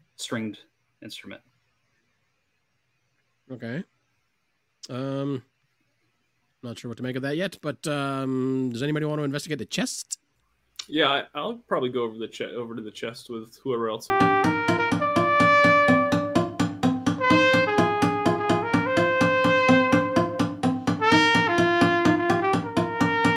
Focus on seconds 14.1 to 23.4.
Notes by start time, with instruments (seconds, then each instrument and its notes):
Already playing: trumpet G4
14.20 koto D4
14.44 koto D#4, trumpet A#4
14.68 koto F4
14.79 trumpet A#4
14.92 koto D4
15.02 trumpet D5
15.16 koto F4
15.40 koto D4
15.64 koto D4
15.88 koto C4
16.12 koto D4
16.35 koto F4
16.60 koto D4
16.83 koto C4
17.06 koto D4
17.20 trumpet C5
17.30 koto D#4
17.53 koto D4
17.67 trumpet G#4
17.78 koto F4
18.02 koto D4
18.26 koto F4
18.39 trumpet G#4
18.49 koto F4
18.63 trumpet A#4
18.74 koto D4
18.86 trumpet C5
18.97 koto F4
19.21 koto D4
19.44 koto D4
19.68 koto C4
19.92 koto D4
20.16 koto F4
20.39 koto D4
20.63 koto C4
20.87 koto D4
21.02 trumpet A#4
21.12 koto D#4
21.35 koto D4
21.48 trumpet F4
21.58 koto F4
21.81 koto D4
22.05 koto D#4
22.18 trumpet F4
22.30 koto G4
22.42 trumpet G4
22.53 koto D4
22.65 trumpet A#4
22.77 koto F4
23.01 koto D4
23.24 koto D4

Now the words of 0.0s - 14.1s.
stringed instrument. Okay. Um, not sure what to make of that yet, but um, does anybody want to investigate the chest? Yeah, I, I'll probably go over the che- over to the chest with whoever else